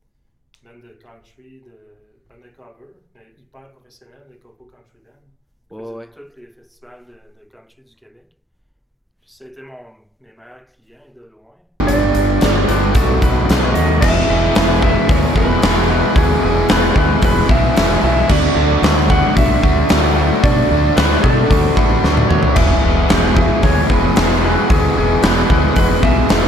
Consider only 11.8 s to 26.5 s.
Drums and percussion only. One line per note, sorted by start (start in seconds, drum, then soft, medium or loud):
11.88 closed hi-hat medium
12.15 closed hi-hat medium
12.41 snare loud
12.41 closed hi-hat medium
12.69 closed hi-hat medium
12.95 kick loud
12.95 closed hi-hat medium
13.22 kick medium
13.22 closed hi-hat medium
13.49 snare medium
13.49 closed hi-hat medium
13.75 closed hi-hat medium
14.02 kick loud
14.02 crash loud
14.55 snare loud
14.55 open hi-hat medium
14.82 kick medium
15.09 kick medium
15.09 open hi-hat medium
15.36 kick medium
15.62 snare loud
15.62 open hi-hat medium
16.16 kick loud
16.16 open hi-hat medium
16.69 snare loud
16.69 open hi-hat medium
16.96 kick medium
17.22 kick medium
17.22 open hi-hat medium
17.49 kick medium
17.76 snare loud
17.76 open hi-hat medium
18.29 kick loud
18.29 crash loud
18.83 snare loud
18.83 open hi-hat medium
19.10 kick medium
19.37 kick medium
19.37 open hi-hat medium
19.63 kick medium
19.89 snare loud
19.89 open hi-hat medium
20.44 kick loud
20.44 open hi-hat medium
20.97 snare loud
20.97 open hi-hat medium
21.24 kick medium
21.51 kick loud
21.51 open hi-hat medium
21.77 kick medium
22.04 snare medium
22.17 high tom medium
22.31 mid tom medium
22.43 floor tom medium
22.56 kick loud
22.56 crash medium
23.09 snare loud
23.09 open hi-hat medium
23.37 kick medium
23.63 kick medium
23.63 open hi-hat medium
23.90 kick medium
24.16 snare loud
24.16 open hi-hat medium
24.70 kick loud
24.70 open hi-hat medium
25.23 snare loud
25.23 open hi-hat medium
25.50 kick medium
25.76 kick medium
25.76 open hi-hat medium
26.03 kick medium
26.29 snare loud
26.29 open hi-hat medium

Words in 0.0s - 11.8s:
band de country, de band de cover, mais hyper professionnel, les Coco Country Band. Ouais, tous les festivals de, de country du Québec. Puis ça a été mon, mes meilleurs clients de loin.